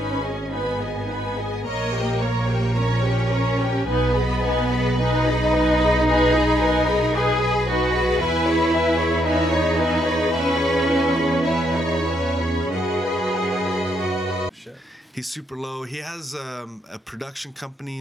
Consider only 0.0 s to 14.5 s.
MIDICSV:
0, 0, Header, 1, 6, 480
1, 0, Start_track
1, 0, Tempo, 1138520
1, 696, Tempo, 1109057
1, 1658, Time_signature, 4, 2, 24, 8
1, 2616, Tempo, 1060071
1, 4536, Tempo, 1127820
1, 5016, Tempo, 1260504
1, 6173, End_track
2, 0, Start_track
2, 0, Title_t, "Violin section"
2, 0, Program_c, 0, 48
2, 0, Note_on_c, 0, 80, 49
2, 0, Note_on_c, 0, 83, 50
2, 92, Note_off_c, 0, 80, 0
2, 97, Note_on_c, 0, 80, 41
2, 100, Note_off_c, 0, 83, 0
2, 101, Note_on_c, 0, 75, 41
2, 215, Note_off_c, 0, 80, 0
2, 219, Note_on_c, 0, 83, 50
2, 220, Note_off_c, 0, 75, 0
2, 220, Note_on_c, 0, 80, 49
2, 331, Note_off_c, 0, 83, 0
2, 332, Note_off_c, 0, 80, 0
2, 341, Note_on_c, 0, 75, 40
2, 344, Note_on_c, 0, 80, 43
2, 459, Note_off_c, 0, 80, 0
2, 460, Note_off_c, 0, 75, 0
2, 464, Note_on_c, 0, 80, 44
2, 466, Note_on_c, 0, 83, 44
2, 579, Note_off_c, 0, 80, 0
2, 582, Note_off_c, 0, 83, 0
2, 584, Note_on_c, 0, 75, 47
2, 584, Note_on_c, 0, 80, 49
2, 690, Note_on_c, 0, 82, 42
2, 691, Note_on_c, 0, 70, 47
2, 699, Note_off_c, 0, 80, 0
2, 700, Note_off_c, 0, 75, 0
2, 806, Note_off_c, 0, 70, 0
2, 806, Note_off_c, 0, 82, 0
2, 811, Note_on_c, 0, 79, 48
2, 813, Note_on_c, 0, 73, 48
2, 933, Note_on_c, 0, 70, 55
2, 934, Note_on_c, 0, 82, 55
2, 935, Note_off_c, 0, 79, 0
2, 936, Note_off_c, 0, 73, 0
2, 1048, Note_on_c, 0, 79, 54
2, 1049, Note_on_c, 0, 73, 51
2, 1056, Note_off_c, 0, 70, 0
2, 1056, Note_off_c, 0, 82, 0
2, 1164, Note_on_c, 0, 82, 54
2, 1166, Note_on_c, 0, 70, 51
2, 1173, Note_off_c, 0, 79, 0
2, 1174, Note_off_c, 0, 73, 0
2, 1282, Note_off_c, 0, 82, 0
2, 1283, Note_off_c, 0, 70, 0
2, 1287, Note_on_c, 0, 73, 48
2, 1287, Note_on_c, 0, 79, 47
2, 1404, Note_on_c, 0, 82, 51
2, 1406, Note_on_c, 0, 70, 49
2, 1412, Note_off_c, 0, 73, 0
2, 1412, Note_off_c, 0, 79, 0
2, 1531, Note_off_c, 0, 82, 0
2, 1532, Note_off_c, 0, 70, 0
2, 1533, Note_on_c, 0, 73, 51
2, 1534, Note_on_c, 0, 79, 52
2, 1648, Note_on_c, 0, 71, 51
2, 1650, Note_on_c, 0, 80, 58
2, 1656, Note_off_c, 0, 73, 0
2, 1656, Note_off_c, 0, 79, 0
2, 1765, Note_off_c, 0, 71, 0
2, 1766, Note_off_c, 0, 80, 0
2, 1773, Note_on_c, 0, 75, 58
2, 1774, Note_on_c, 0, 83, 59
2, 1891, Note_on_c, 0, 71, 61
2, 1892, Note_on_c, 0, 80, 67
2, 1897, Note_off_c, 0, 75, 0
2, 1898, Note_off_c, 0, 83, 0
2, 2016, Note_off_c, 0, 71, 0
2, 2017, Note_off_c, 0, 80, 0
2, 2018, Note_on_c, 0, 75, 56
2, 2022, Note_on_c, 0, 83, 58
2, 2136, Note_on_c, 0, 71, 70
2, 2137, Note_on_c, 0, 80, 61
2, 2141, Note_off_c, 0, 75, 0
2, 2142, Note_off_c, 0, 83, 0
2, 2251, Note_off_c, 0, 71, 0
2, 2251, Note_off_c, 0, 80, 0
2, 2259, Note_on_c, 0, 75, 60
2, 2259, Note_on_c, 0, 83, 60
2, 2374, Note_on_c, 0, 80, 66
2, 2375, Note_on_c, 0, 71, 64
2, 2380, Note_off_c, 0, 75, 0
2, 2380, Note_off_c, 0, 83, 0
2, 2493, Note_on_c, 0, 75, 61
2, 2493, Note_on_c, 0, 83, 60
2, 2497, Note_off_c, 0, 71, 0
2, 2497, Note_off_c, 0, 80, 0
2, 2606, Note_on_c, 0, 80, 60
2, 2609, Note_on_c, 0, 71, 64
2, 2614, Note_off_c, 0, 75, 0
2, 2614, Note_off_c, 0, 83, 0
2, 2724, Note_off_c, 0, 80, 0
2, 2726, Note_off_c, 0, 71, 0
2, 2728, Note_on_c, 0, 83, 68
2, 2732, Note_on_c, 0, 75, 63
2, 2852, Note_on_c, 0, 71, 74
2, 2855, Note_off_c, 0, 83, 0
2, 2856, Note_off_c, 0, 75, 0
2, 2856, Note_on_c, 0, 80, 76
2, 2968, Note_on_c, 0, 75, 69
2, 2969, Note_on_c, 0, 83, 67
2, 2976, Note_off_c, 0, 71, 0
2, 2978, Note_off_c, 0, 80, 0
2, 3087, Note_on_c, 0, 71, 64
2, 3093, Note_on_c, 0, 80, 69
2, 3094, Note_off_c, 0, 75, 0
2, 3094, Note_off_c, 0, 83, 0
2, 3205, Note_off_c, 0, 71, 0
2, 3207, Note_off_c, 0, 80, 0
2, 3215, Note_on_c, 0, 75, 54
2, 3217, Note_on_c, 0, 83, 60
2, 3329, Note_on_c, 0, 71, 55
2, 3330, Note_on_c, 0, 80, 57
2, 3337, Note_off_c, 0, 75, 0
2, 3338, Note_off_c, 0, 83, 0
2, 3445, Note_on_c, 0, 75, 60
2, 3447, Note_on_c, 0, 83, 59
2, 3454, Note_off_c, 0, 71, 0
2, 3455, Note_off_c, 0, 80, 0
2, 3567, Note_on_c, 0, 80, 74
2, 3570, Note_on_c, 0, 76, 59
2, 3572, Note_off_c, 0, 75, 0
2, 3573, Note_off_c, 0, 83, 0
2, 3685, Note_off_c, 0, 80, 0
2, 3686, Note_off_c, 0, 76, 0
2, 3687, Note_on_c, 0, 73, 65
2, 3687, Note_on_c, 0, 83, 67
2, 3810, Note_on_c, 0, 80, 68
2, 3813, Note_off_c, 0, 73, 0
2, 3813, Note_off_c, 0, 83, 0
2, 3813, Note_on_c, 0, 76, 73
2, 3923, Note_on_c, 0, 83, 58
2, 3924, Note_on_c, 0, 73, 61
2, 3934, Note_off_c, 0, 80, 0
2, 3935, Note_off_c, 0, 76, 0
2, 4044, Note_on_c, 0, 76, 67
2, 4049, Note_on_c, 0, 80, 64
2, 4050, Note_off_c, 0, 73, 0
2, 4050, Note_off_c, 0, 83, 0
2, 4161, Note_off_c, 0, 76, 0
2, 4164, Note_off_c, 0, 80, 0
2, 4168, Note_on_c, 0, 73, 62
2, 4169, Note_on_c, 0, 83, 54
2, 4282, Note_on_c, 0, 76, 63
2, 4283, Note_on_c, 0, 80, 62
2, 4292, Note_off_c, 0, 73, 0
2, 4292, Note_off_c, 0, 83, 0
2, 4407, Note_on_c, 0, 73, 59
2, 4409, Note_on_c, 0, 83, 55
2, 4410, Note_off_c, 0, 76, 0
2, 4410, Note_off_c, 0, 80, 0
2, 4533, Note_on_c, 0, 80, 60
2, 4534, Note_off_c, 0, 73, 0
2, 4534, Note_on_c, 0, 76, 61
2, 4536, Note_off_c, 0, 83, 0
2, 4638, Note_on_c, 0, 73, 54
2, 4638, Note_on_c, 0, 83, 55
2, 4644, Note_off_c, 0, 80, 0
2, 4645, Note_off_c, 0, 76, 0
2, 4761, Note_on_c, 0, 76, 61
2, 4764, Note_on_c, 0, 80, 64
2, 4765, Note_off_c, 0, 73, 0
2, 4765, Note_off_c, 0, 83, 0
2, 4880, Note_on_c, 0, 83, 54
2, 4881, Note_on_c, 0, 73, 52
2, 4888, Note_off_c, 0, 76, 0
2, 4890, Note_off_c, 0, 80, 0
2, 4999, Note_on_c, 0, 80, 56
2, 5000, Note_on_c, 0, 76, 59
2, 5011, Note_off_c, 0, 83, 0
2, 5012, Note_off_c, 0, 73, 0
2, 5116, Note_off_c, 0, 80, 0
2, 5117, Note_off_c, 0, 76, 0
2, 5118, Note_on_c, 0, 83, 48
2, 5121, Note_on_c, 0, 73, 47
2, 5245, Note_on_c, 0, 76, 39
2, 5246, Note_on_c, 0, 80, 40
2, 5248, Note_off_c, 0, 83, 0
2, 5250, Note_off_c, 0, 73, 0
2, 5367, Note_on_c, 0, 83, 45
2, 5371, Note_on_c, 0, 73, 41
2, 5376, Note_off_c, 0, 76, 0
2, 5376, Note_off_c, 0, 80, 0
2, 5492, Note_on_c, 0, 78, 43
2, 5495, Note_off_c, 0, 78, 0
2, 5495, Note_on_c, 0, 78, 52
2, 5499, Note_off_c, 0, 83, 0
2, 5501, Note_off_c, 0, 73, 0
2, 5614, Note_off_c, 0, 78, 0
2, 5616, Note_on_c, 0, 75, 46
2, 5616, Note_on_c, 0, 83, 46
2, 5740, Note_on_c, 0, 78, 53
2, 5741, Note_off_c, 0, 75, 0
2, 5741, Note_off_c, 0, 83, 0
2, 5742, Note_off_c, 0, 78, 0
2, 5742, Note_on_c, 0, 78, 51
2, 5853, Note_on_c, 0, 75, 43
2, 5855, Note_on_c, 0, 83, 45
2, 5862, Note_off_c, 0, 78, 0
2, 5971, Note_on_c, 0, 78, 49
2, 5975, Note_off_c, 0, 78, 0
2, 5975, Note_on_c, 0, 78, 50
2, 5976, Note_off_c, 0, 75, 0
2, 5977, Note_off_c, 0, 83, 0
2, 6087, Note_off_c, 0, 78, 0
2, 6092, Note_on_c, 0, 75, 45
2, 6093, Note_on_c, 0, 83, 41
2, 6173, Note_off_c, 0, 75, 0
2, 6173, Note_off_c, 0, 83, 0
2, 6173, End_track
3, 0, Start_track
3, 0, Title_t, "Violin section"
3, 0, Program_c, 1, 48
3, 696, Note_on_c, 1, 75, 72
3, 921, Note_off_c, 1, 75, 0
3, 935, Note_on_c, 1, 73, 59
3, 1657, Note_off_c, 1, 73, 0
3, 1660, Note_on_c, 1, 71, 75
3, 2601, Note_off_c, 1, 71, 0
3, 2617, Note_on_c, 1, 68, 84
3, 2858, Note_on_c, 1, 70, 70
3, 2860, Note_off_c, 1, 68, 0
3, 3097, Note_on_c, 1, 71, 79
3, 3099, Note_off_c, 1, 70, 0
3, 4053, Note_on_c, 1, 73, 76
3, 4056, Note_off_c, 1, 71, 0
3, 4294, Note_off_c, 1, 73, 0
3, 4294, Note_on_c, 1, 71, 92
3, 5003, Note_off_c, 1, 71, 0
3, 5016, Note_on_c, 1, 73, 69
3, 5501, Note_on_c, 1, 75, 62
3, 5505, Note_off_c, 1, 73, 0
3, 6173, Note_off_c, 1, 75, 0
3, 6173, End_track
4, 0, Start_track
4, 0, Title_t, "Viola section"
4, 0, Program_c, 2, 48
4, 0, Note_on_c, 2, 63, 44
4, 0, Note_on_c, 2, 71, 43
4, 95, Note_off_c, 2, 63, 0
4, 95, Note_off_c, 2, 71, 0
4, 95, Note_on_c, 2, 68, 44
4, 217, Note_on_c, 2, 63, 43
4, 217, Note_on_c, 2, 71, 49
4, 218, Note_off_c, 2, 68, 0
4, 330, Note_off_c, 2, 63, 0
4, 330, Note_off_c, 2, 71, 0
4, 337, Note_on_c, 2, 68, 41
4, 338, Note_off_c, 2, 68, 0
4, 338, Note_on_c, 2, 68, 39
4, 455, Note_on_c, 2, 63, 41
4, 455, Note_on_c, 2, 71, 45
4, 458, Note_off_c, 2, 68, 0
4, 576, Note_off_c, 2, 63, 0
4, 576, Note_off_c, 2, 71, 0
4, 577, Note_on_c, 2, 68, 43
4, 579, Note_off_c, 2, 68, 0
4, 579, Note_on_c, 2, 68, 43
4, 695, Note_on_c, 2, 73, 53
4, 697, Note_off_c, 2, 68, 0
4, 697, Note_on_c, 2, 70, 51
4, 808, Note_off_c, 2, 73, 0
4, 809, Note_off_c, 2, 70, 0
4, 820, Note_on_c, 2, 67, 53
4, 820, Note_on_c, 2, 70, 50
4, 934, Note_off_c, 2, 70, 0
4, 938, Note_on_c, 2, 73, 47
4, 939, Note_off_c, 2, 67, 0
4, 939, Note_on_c, 2, 70, 50
4, 1057, Note_off_c, 2, 70, 0
4, 1058, Note_off_c, 2, 73, 0
4, 1062, Note_on_c, 2, 70, 42
4, 1063, Note_on_c, 2, 67, 42
4, 1172, Note_off_c, 2, 70, 0
4, 1178, Note_on_c, 2, 70, 48
4, 1180, Note_on_c, 2, 73, 52
4, 1181, Note_off_c, 2, 67, 0
4, 1289, Note_off_c, 2, 70, 0
4, 1291, Note_off_c, 2, 73, 0
4, 1298, Note_on_c, 2, 67, 55
4, 1299, Note_on_c, 2, 70, 45
4, 1418, Note_off_c, 2, 67, 0
4, 1418, Note_off_c, 2, 70, 0
4, 1425, Note_on_c, 2, 70, 47
4, 1425, Note_on_c, 2, 73, 51
4, 1533, Note_off_c, 2, 70, 0
4, 1538, Note_on_c, 2, 70, 49
4, 1539, Note_on_c, 2, 67, 54
4, 1541, Note_off_c, 2, 73, 0
4, 1655, Note_on_c, 2, 63, 65
4, 1656, Note_on_c, 2, 71, 64
4, 1658, Note_off_c, 2, 70, 0
4, 1659, Note_off_c, 2, 67, 0
4, 1769, Note_off_c, 2, 63, 0
4, 1769, Note_off_c, 2, 71, 0
4, 1776, Note_on_c, 2, 68, 52
4, 1777, Note_off_c, 2, 68, 0
4, 1777, Note_on_c, 2, 68, 52
4, 1897, Note_on_c, 2, 63, 58
4, 1898, Note_on_c, 2, 71, 56
4, 1899, Note_off_c, 2, 68, 0
4, 2019, Note_off_c, 2, 63, 0
4, 2019, Note_on_c, 2, 68, 51
4, 2020, Note_off_c, 2, 68, 0
4, 2020, Note_off_c, 2, 71, 0
4, 2020, Note_on_c, 2, 68, 49
4, 2135, Note_on_c, 2, 63, 66
4, 2135, Note_on_c, 2, 71, 68
4, 2141, Note_off_c, 2, 68, 0
4, 2250, Note_off_c, 2, 63, 0
4, 2250, Note_off_c, 2, 71, 0
4, 2253, Note_on_c, 2, 68, 57
4, 2256, Note_off_c, 2, 68, 0
4, 2256, Note_on_c, 2, 68, 56
4, 2376, Note_on_c, 2, 71, 58
4, 2377, Note_on_c, 2, 63, 62
4, 2379, Note_off_c, 2, 68, 0
4, 2495, Note_on_c, 2, 68, 64
4, 2497, Note_off_c, 2, 71, 0
4, 2498, Note_off_c, 2, 63, 0
4, 2498, Note_off_c, 2, 68, 0
4, 2498, Note_on_c, 2, 68, 65
4, 2612, Note_on_c, 2, 71, 75
4, 2613, Note_on_c, 2, 63, 71
4, 2617, Note_off_c, 2, 68, 0
4, 2728, Note_off_c, 2, 63, 0
4, 2728, Note_off_c, 2, 71, 0
4, 2733, Note_on_c, 2, 68, 62
4, 2736, Note_off_c, 2, 68, 0
4, 2736, Note_on_c, 2, 68, 70
4, 2853, Note_on_c, 2, 63, 60
4, 2853, Note_on_c, 2, 71, 65
4, 2858, Note_off_c, 2, 68, 0
4, 2973, Note_on_c, 2, 68, 56
4, 2975, Note_off_c, 2, 68, 0
4, 2975, Note_on_c, 2, 68, 63
4, 2977, Note_off_c, 2, 63, 0
4, 2977, Note_off_c, 2, 71, 0
4, 3093, Note_on_c, 2, 63, 68
4, 3094, Note_on_c, 2, 71, 59
4, 3097, Note_off_c, 2, 68, 0
4, 3207, Note_off_c, 2, 63, 0
4, 3208, Note_off_c, 2, 71, 0
4, 3211, Note_on_c, 2, 68, 59
4, 3212, Note_off_c, 2, 68, 0
4, 3212, Note_on_c, 2, 68, 66
4, 3333, Note_on_c, 2, 63, 59
4, 3334, Note_on_c, 2, 71, 65
4, 3336, Note_off_c, 2, 68, 0
4, 3455, Note_on_c, 2, 68, 61
4, 3456, Note_off_c, 2, 63, 0
4, 3456, Note_off_c, 2, 68, 0
4, 3456, Note_on_c, 2, 68, 60
4, 3457, Note_off_c, 2, 71, 0
4, 3572, Note_on_c, 2, 64, 65
4, 3573, Note_on_c, 2, 71, 70
4, 3578, Note_off_c, 2, 68, 0
4, 3687, Note_off_c, 2, 64, 0
4, 3688, Note_off_c, 2, 71, 0
4, 3691, Note_on_c, 2, 73, 59
4, 3692, Note_on_c, 2, 68, 61
4, 3813, Note_on_c, 2, 64, 63
4, 3813, Note_on_c, 2, 71, 63
4, 3815, Note_off_c, 2, 68, 0
4, 3815, Note_off_c, 2, 73, 0
4, 3923, Note_on_c, 2, 73, 61
4, 3925, Note_on_c, 2, 68, 57
4, 3935, Note_off_c, 2, 64, 0
4, 3935, Note_off_c, 2, 71, 0
4, 4050, Note_off_c, 2, 73, 0
4, 4051, Note_off_c, 2, 68, 0
4, 4052, Note_on_c, 2, 71, 69
4, 4053, Note_on_c, 2, 64, 65
4, 4165, Note_off_c, 2, 71, 0
4, 4166, Note_off_c, 2, 64, 0
4, 4169, Note_on_c, 2, 73, 58
4, 4170, Note_on_c, 2, 68, 56
4, 4283, Note_on_c, 2, 71, 58
4, 4285, Note_on_c, 2, 64, 59
4, 4292, Note_off_c, 2, 73, 0
4, 4293, Note_off_c, 2, 68, 0
4, 4404, Note_on_c, 2, 68, 57
4, 4404, Note_on_c, 2, 73, 56
4, 4411, Note_off_c, 2, 64, 0
4, 4411, Note_off_c, 2, 71, 0
4, 4526, Note_on_c, 2, 64, 61
4, 4527, Note_on_c, 2, 71, 62
4, 4533, Note_off_c, 2, 68, 0
4, 4533, Note_off_c, 2, 73, 0
4, 4639, Note_on_c, 2, 68, 59
4, 4640, Note_on_c, 2, 73, 61
4, 4641, Note_off_c, 2, 64, 0
4, 4641, Note_off_c, 2, 71, 0
4, 4763, Note_on_c, 2, 71, 53
4, 4766, Note_off_c, 2, 68, 0
4, 4766, Note_off_c, 2, 73, 0
4, 4766, Note_on_c, 2, 64, 55
4, 4890, Note_off_c, 2, 71, 0
4, 4891, Note_off_c, 2, 64, 0
4, 4891, Note_on_c, 2, 68, 48
4, 4891, Note_on_c, 2, 73, 44
4, 5012, Note_on_c, 2, 64, 52
4, 5014, Note_on_c, 2, 71, 47
4, 5017, Note_off_c, 2, 68, 0
4, 5017, Note_off_c, 2, 73, 0
4, 5123, Note_off_c, 2, 64, 0
4, 5124, Note_off_c, 2, 71, 0
4, 5129, Note_on_c, 2, 68, 47
4, 5132, Note_on_c, 2, 73, 52
4, 5250, Note_on_c, 2, 71, 45
4, 5252, Note_on_c, 2, 64, 43
4, 5254, Note_off_c, 2, 68, 0
4, 5255, Note_off_c, 2, 73, 0
4, 5379, Note_off_c, 2, 71, 0
4, 5380, Note_off_c, 2, 64, 0
4, 5380, Note_on_c, 2, 68, 40
4, 5381, Note_on_c, 2, 73, 44
4, 5499, Note_on_c, 2, 66, 52
4, 5502, Note_on_c, 2, 71, 51
4, 5505, Note_off_c, 2, 68, 0
4, 5506, Note_off_c, 2, 73, 0
4, 5616, Note_off_c, 2, 66, 0
4, 5618, Note_off_c, 2, 71, 0
4, 5624, Note_on_c, 2, 71, 47
4, 5625, Note_on_c, 2, 66, 46
4, 5739, Note_off_c, 2, 66, 0
4, 5739, Note_off_c, 2, 71, 0
4, 5743, Note_on_c, 2, 66, 48
4, 5744, Note_on_c, 2, 71, 50
4, 5858, Note_off_c, 2, 66, 0
4, 5861, Note_off_c, 2, 71, 0
4, 5862, Note_on_c, 2, 66, 41
4, 5866, Note_on_c, 2, 71, 44
4, 5973, Note_off_c, 2, 71, 0
4, 5975, Note_off_c, 2, 66, 0
4, 5978, Note_on_c, 2, 71, 44
4, 5979, Note_on_c, 2, 66, 54
4, 6089, Note_off_c, 2, 71, 0
4, 6090, Note_off_c, 2, 66, 0
4, 6096, Note_on_c, 2, 71, 39
4, 6097, Note_on_c, 2, 66, 43
4, 6173, Note_off_c, 2, 66, 0
4, 6173, Note_off_c, 2, 71, 0
4, 6173, End_track
5, 0, Start_track
5, 0, Title_t, "Cello section"
5, 0, Program_c, 3, 48
5, 0, Note_on_c, 3, 61, 72
5, 219, Note_off_c, 3, 61, 0
5, 221, Note_on_c, 3, 59, 62
5, 692, Note_on_c, 3, 58, 74
5, 697, Note_off_c, 3, 59, 0
5, 1176, Note_off_c, 3, 58, 0
5, 1176, Note_on_c, 3, 61, 86
5, 1657, Note_off_c, 3, 61, 0
5, 1658, Note_on_c, 3, 59, 95
5, 2132, Note_off_c, 3, 59, 0
5, 2142, Note_on_c, 3, 63, 109
5, 3098, Note_on_c, 3, 68, 107
5, 3100, Note_off_c, 3, 63, 0
5, 3337, Note_on_c, 3, 66, 95
5, 3338, Note_off_c, 3, 68, 0
5, 3573, Note_off_c, 3, 66, 0
5, 3575, Note_on_c, 3, 64, 101
5, 4050, Note_on_c, 3, 63, 95
5, 4055, Note_off_c, 3, 64, 0
5, 4536, Note_off_c, 3, 63, 0
5, 4536, Note_on_c, 3, 61, 106
5, 5012, Note_on_c, 3, 64, 89
5, 5017, Note_off_c, 3, 61, 0
5, 5128, Note_on_c, 3, 63, 81
5, 5131, Note_off_c, 3, 64, 0
5, 5251, Note_on_c, 3, 61, 66
5, 5253, Note_off_c, 3, 63, 0
5, 5499, Note_off_c, 3, 61, 0
5, 5501, Note_on_c, 3, 68, 85
5, 5978, Note_on_c, 3, 66, 64
5, 5979, Note_off_c, 3, 68, 0
5, 6173, Note_off_c, 3, 66, 0
5, 6173, End_track
6, 0, Start_track
6, 0, Title_t, "Double bass section"
6, 0, Program_c, 4, 48
6, 0, Note_on_c, 4, 32, 49
6, 678, Note_off_c, 4, 32, 0
6, 691, Note_on_c, 4, 34, 63
6, 1656, Note_off_c, 4, 34, 0
6, 1661, Note_on_c, 4, 35, 69
6, 3563, Note_off_c, 4, 35, 0
6, 3581, Note_on_c, 4, 40, 72
6, 5492, Note_off_c, 4, 40, 0
6, 5506, Note_on_c, 4, 42, 54
6, 6173, Note_off_c, 4, 42, 0
6, 6173, End_track
0, 0, End_of_file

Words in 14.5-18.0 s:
shit. he's super low. He has um, a production company